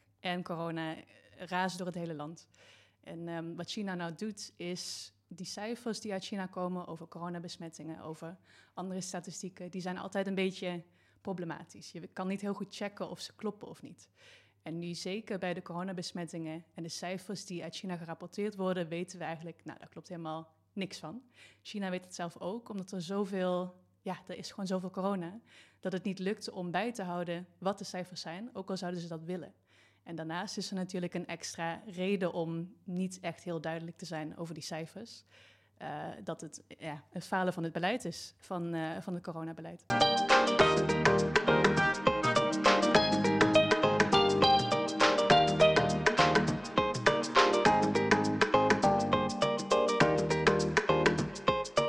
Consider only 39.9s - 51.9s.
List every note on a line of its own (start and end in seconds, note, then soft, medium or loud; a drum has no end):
39.90 40.59 D3 medium
39.90 40.24 G3 loud
39.90 40.58 G3 medium
39.90 40.24 A#3 medium
39.90 42.91 A#3 medium
39.90 40.24 D4 medium
39.90 40.24 G4 loud
39.90 40.59 G4 medium
39.90 40.00 G5 loud
40.00 40.14 A#4 medium
40.00 40.14 D5 medium
40.00 40.62 G5 loud
40.00 low conga medium
40.00 shaker medium
40.17 shaker medium
40.29 40.53 G3 medium
40.29 40.53 A#3 medium
40.29 40.53 D4 medium
40.29 40.44 F4 medium
40.29 40.54 G4 medium
40.29 40.44 G#4 medium
40.29 40.43 G#4 medium
40.29 40.43 C5 medium
40.29 40.44 C5 medium
40.29 clap medium
40.29 shaker medium
40.47 40.57 A#4 medium
40.47 40.57 D5 medium
40.47 shaker medium
40.59 41.32 D#2 loud
40.59 42.93 D#3 medium
40.59 40.83 G3 medium
40.59 42.92 G3 medium
40.59 40.73 G3 loud
40.59 40.83 A#3 medium
40.59 40.73 A#3 loud
40.59 40.83 D4 medium
40.59 44.09 D#4 medium
40.59 40.73 D#4 loud
40.59 40.73 D#4 medium
40.59 40.83 F4 loud
40.59 40.72 G4 medium
40.59 42.33 D#5 medium
40.59 finger snap medium
40.59 kick loud
40.59 cross-stick medium
40.59 low conga medium
40.59 shaker medium
40.77 high conga medium
40.77 shaker medium
40.89 41.02 G4 medium
40.89 41.02 A#4 medium
40.89 high conga medium
40.89 shaker medium
41.05 41.27 G3 medium
41.05 41.16 G3 medium
41.05 41.27 A#3 medium
41.05 41.27 D4 medium
41.05 41.16 D#4 medium
41.05 41.27 F4 medium
41.05 41.16 G4 medium
41.05 finger snap medium
41.05 cross-stick loud
41.05 mid tom loud
41.05 high conga medium
41.05 shaker medium
41.19 shaker medium
41.36 finger snap medium
41.36 cross-stick loud
41.36 shaker medium
41.47 41.82 D#2 loud
41.47 41.71 G3 medium
41.47 41.71 A#3 medium
41.47 41.71 D4 medium
41.47 41.61 D#4 medium
41.47 41.71 F4 medium
41.47 41.61 G4 medium
41.47 41.61 G#4 medium
41.47 41.61 A#4 medium
41.47 41.61 C5 medium
41.47 low conga medium
41.64 41.75 D#4 medium
41.64 41.75 G4 medium
41.64 41.75 A#4 medium
41.64 finger snap medium
41.64 cross-stick medium
41.64 high conga medium
41.64 shaker soft
41.77 41.91 G3 medium
41.77 41.91 D#4 medium
41.77 41.91 G4 loud
41.77 kick medium
41.77 low conga medium
41.77 shaker medium
41.94 shaker medium
42.07 42.20 G#4 medium
42.07 42.19 C5 medium
42.07 kick loud
42.24 42.31 G3 medium
42.24 42.31 A#3 medium
42.24 42.31 D#4 medium
42.24 mid tom loud
42.24 shaker medium
42.36 42.49 A#4 medium
42.36 42.49 D5 medium
42.36 low conga medium
42.36 shaker medium
42.53 shaker medium
42.65 42.89 G3 medium
42.65 42.89 A#3 medium
42.65 42.89 D4 medium
42.65 42.89 F4 medium
42.65 42.79 G#4 medium
42.65 42.78 C5 medium
42.65 clap medium
42.65 shaker medium
42.83 42.92 A#4 medium
42.83 42.92 D5 medium
42.83 shaker medium
42.95 43.67 G#1 loud
42.95 44.11 C3 medium
42.95 44.11 D#3 medium
42.95 43.18 G#3 loud
42.95 44.11 G#3 medium
42.95 43.18 C4 medium
42.95 43.18 D#4 medium
42.95 43.08 D#4 medium
42.95 43.08 G#4 medium
42.95 43.18 G#4 loud
42.95 43.56 G#5 loud
42.95 finger snap medium
42.95 kick loud
42.95 cross-stick medium
42.95 low conga medium
42.95 shaker medium
43.12 high conga medium
43.12 shaker medium
43.24 43.38 G4 medium
43.24 43.37 A#4 medium
43.24 high conga medium
43.24 shaker medium
43.41 43.62 G#3 medium
43.41 43.62 C4 medium
43.41 43.62 D#4 medium
43.41 43.62 G#4 medium
43.41 finger snap medium
43.41 cross-stick loud
43.41 mid tom loud
43.41 high conga medium
43.41 shaker medium
43.54 44.09 D#5 loud
43.54 shaker medium
43.71 finger snap medium
43.71 cross-stick loud
43.71 shaker medium
43.82 44.05 G#1 loud
43.82 44.06 G#3 medium
43.82 44.06 C4 medium
43.82 44.06 D#4 medium
43.82 44.07 G#4 medium
43.82 43.96 G#4 medium
43.82 43.96 C5 medium
43.82 low conga medium
44.00 finger snap medium
44.00 cross-stick medium
44.00 high conga medium
44.00 shaker soft
44.12 44.57 G1 loud
44.12 47.62 A#2 medium
44.12 44.95 G3 medium
44.12 45.29 G3 medium
44.12 44.95 A#3 medium
44.12 47.62 A#3 medium
44.12 44.95 D4 medium
44.12 45.29 G4 medium
44.12 44.95 G4 loud
44.12 44.27 F5 loud
44.12 kick medium
44.12 low conga medium
44.12 shaker medium
44.30 shaker medium
44.42 44.55 G#4 medium
44.42 44.55 C5 medium
44.42 45.34 G5 loud
44.42 kick loud
44.59 mid tom loud
44.59 shaker medium
44.71 44.85 A#4 medium
44.71 44.84 D5 medium
44.71 low conga medium
44.71 shaker medium
44.88 shaker medium
45.00 45.24 G3 medium
45.00 45.24 A#3 medium
45.00 45.24 D4 medium
45.00 45.24 G4 medium
45.00 45.14 G#4 medium
45.00 45.14 C5 medium
45.00 clap medium
45.00 shaker medium
45.18 45.28 A#4 medium
45.18 45.27 D5 medium
45.18 shaker medium
45.30 46.02 D#2 loud
45.30 45.53 G3 medium
45.30 47.63 G3 medium
45.30 45.53 A#3 medium
45.30 45.54 D4 medium
45.30 47.63 D#4 medium
45.30 45.44 D#4 medium
45.30 45.54 F4 loud
45.30 45.43 G4 medium
45.30 45.61 F5 loud
45.30 finger snap medium
45.30 kick loud
45.30 cross-stick medium
45.30 low conga medium
45.30 shaker medium
45.48 high conga medium
45.48 shaker medium
45.60 45.73 G4 medium
45.60 45.72 A#4 medium
45.60 47.33 D#5 medium
45.60 high conga medium
45.60 shaker soft
45.76 45.97 G3 medium
45.76 45.98 A#3 medium
45.76 45.98 D4 medium
45.76 45.98 F4 medium
45.76 finger snap medium
45.76 cross-stick loud
45.76 mid tom loud
45.76 high conga medium
45.76 shaker medium
45.90 shaker medium
46.06 finger snap medium
46.06 cross-stick loud
46.06 shaker medium
46.18 46.53 D#2 medium
46.18 46.42 G3 medium
46.18 46.42 A#3 medium
46.18 46.42 D4 medium
46.18 46.42 F4 medium
46.18 46.32 G#4 medium
46.18 46.31 C5 medium
46.18 clap medium
46.18 low conga medium
46.18 shaker medium
46.35 finger snap medium
46.35 cross-stick loud
46.35 high conga medium
46.35 shaker soft
46.48 kick medium
46.48 low conga medium
46.48 shaker medium
46.65 shaker soft
46.78 46.91 G#4 medium
46.78 46.90 C5 medium
46.78 kick loud
46.95 mid tom loud
46.95 shaker medium
47.06 47.20 A#4 medium
47.06 47.20 D5 medium
47.06 finger snap medium
47.06 cross-stick loud
47.06 low conga medium
47.06 shaker medium
47.24 shaker medium
47.36 47.59 G3 medium
47.36 47.59 A#3 medium
47.36 47.59 D4 medium
47.36 47.59 F4 medium
47.36 47.50 G#4 medium
47.36 47.49 C5 medium
47.36 clap medium
47.53 47.63 A#4 medium
47.53 47.62 D5 medium
47.53 shaker medium
47.65 48.38 G#1 loud
47.65 47.89 G#3 medium
47.65 47.89 C4 medium
47.65 47.89 D#4 medium
47.65 47.79 D#4 medium
47.65 47.89 G#4 loud
47.65 47.78 G#4 medium
47.65 finger snap medium
47.65 kick loud
47.65 cross-stick medium
47.65 low conga medium
47.65 shaker medium
47.83 high conga medium
47.83 shaker medium
47.95 48.08 G4 medium
47.95 48.08 A#4 medium
47.95 high conga medium
47.95 shaker soft
48.11 48.33 G#3 medium
48.11 48.33 C4 medium
48.11 48.33 D#4 medium
48.11 48.33 G#4 medium
48.11 finger snap medium
48.11 cross-stick loud
48.11 high conga medium
48.11 shaker medium
48.24 shaker medium
48.41 finger snap medium
48.41 cross-stick medium
48.41 shaker medium
48.53 48.76 G#1 medium
48.53 48.77 G#3 medium
48.53 48.77 C4 medium
48.53 48.77 D#4 medium
48.53 48.77 G#4 medium
48.53 48.67 G#4 medium
48.53 48.67 C5 medium
48.70 finger snap medium
48.70 cross-stick medium
48.70 high conga medium
48.70 shaker soft
48.83 49.27 G1 loud
48.83 49.65 G3 medium
48.83 49.65 A#3 medium
48.83 49.66 D4 medium
48.83 49.66 G4 loud
48.83 kick medium
48.83 low conga medium
48.83 shaker medium
49.00 shaker soft
49.13 49.26 G#4 medium
49.13 49.26 C5 medium
49.13 kick medium
49.30 shaker medium
49.42 49.55 A#4 medium
49.42 49.55 D5 medium
49.42 low conga medium
49.42 shaker medium
49.59 high conga medium
49.59 shaker medium
49.71 49.94 G3 medium
49.71 49.94 A#3 medium
49.71 49.95 D4 medium
49.71 49.95 G4 medium
49.71 49.85 G#4 medium
49.71 49.84 C5 medium
49.71 shaker medium
49.88 49.98 A#4 medium
49.88 49.98 D5 medium
49.88 shaker medium
50.00 50.73 D#2 loud
50.00 50.24 G3 medium
50.00 50.24 A#3 medium
50.00 50.24 D4 medium
50.00 50.14 D#4 medium
50.00 50.24 F4 loud
50.00 50.14 G4 medium
50.00 finger snap medium
50.00 kick loud
50.00 cross-stick medium
50.00 low conga medium
50.00 shaker medium
50.18 high conga medium
50.18 shaker medium
50.30 50.44 G4 medium
50.30 50.43 A#4 medium
50.30 high conga medium
50.30 shaker soft
50.47 50.68 G3 medium
50.47 50.68 A#3 medium
50.47 50.68 D4 medium
50.47 50.68 F4 medium
50.47 finger snap medium
50.47 cross-stick medium
50.47 high conga medium
50.47 shaker medium
50.60 shaker medium
50.77 finger snap medium
50.77 cross-stick medium
50.77 shaker medium
50.89 51.24 D#2 medium
50.89 51.12 G3 medium
50.89 51.12 A#3 medium
50.89 51.12 D4 medium
50.89 51.12 F4 medium
50.89 51.02 G#4 medium
50.89 51.02 C5 medium
51.06 finger snap medium
51.06 cross-stick medium
51.06 high conga medium
51.06 shaker soft
51.18 kick medium
51.18 low conga medium
51.18 shaker medium
51.36 shaker soft
51.48 51.61 G#4 medium
51.48 51.61 C5 medium
51.48 kick medium
51.65 shaker medium
51.77 51.89 A#4 medium
51.77 51.89 D5 medium
51.77 low conga medium
51.77 shaker medium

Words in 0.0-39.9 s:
en corona raast door het hele land. En um, wat China nou doet, is die cijfers die uit China komen over coronabesmettingen, over andere statistieken, die zijn altijd een beetje problematisch. Je kan niet heel goed checken of ze kloppen of niet. En nu zeker bij de coronabesmettingen en de cijfers die uit China gerapporteerd worden, weten we eigenlijk, nou, daar klopt helemaal niks van. China weet het zelf ook, omdat er zoveel, ja, er is gewoon zoveel corona, dat het niet lukt om bij te houden wat de cijfers zijn, ook al zouden ze dat willen. En daarnaast is er natuurlijk een extra reden om niet echt heel duidelijk te zijn over die cijfers. Uh, dat het ja, een falen van het beleid is, van, uh, van het coronabeleid.